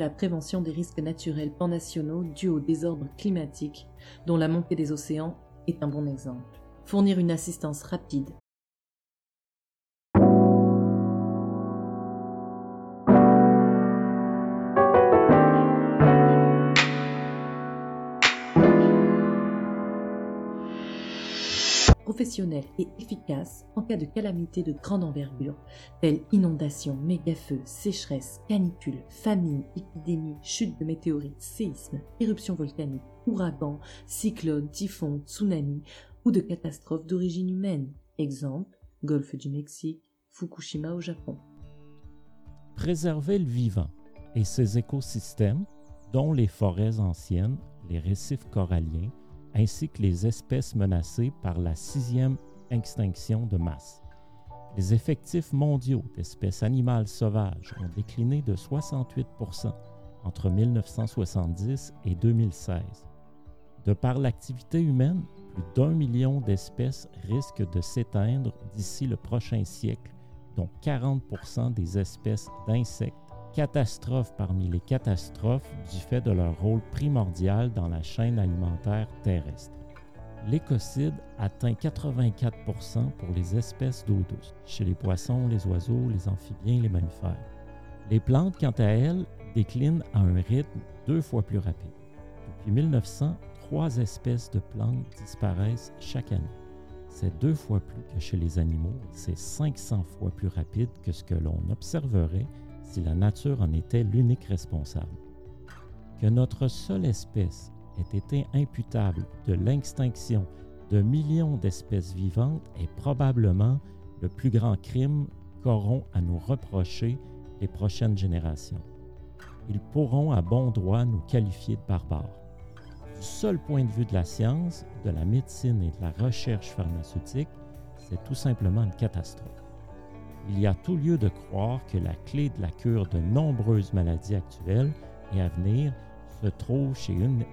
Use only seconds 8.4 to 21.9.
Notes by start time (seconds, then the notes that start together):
10.15 A2 G3 B3
10.19 C#4 E4 F#4
13.07 B2 G3 A3
13.12 B3 D4 F#4
14.76 G4 C#5
14.94 F#4 B4
15.12 E4 A4
15.29 D#3 A#3 C4 D4 G4
16.00 D3 A3 B3
16.05 C#4 F#4
16.77 clap
18.24 clap
18.56 E3 G3 B3
18.62 G#3 D4 F4
20.42 reverse cymbal
21.88 B1 D3 A3 B3, kick, closed hi-hat, crash, downlifter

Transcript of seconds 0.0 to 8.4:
la prévention des risques naturels pannationaux dus au désordre climatique, dont la montée des océans est un bon exemple. Fournir une assistance rapide,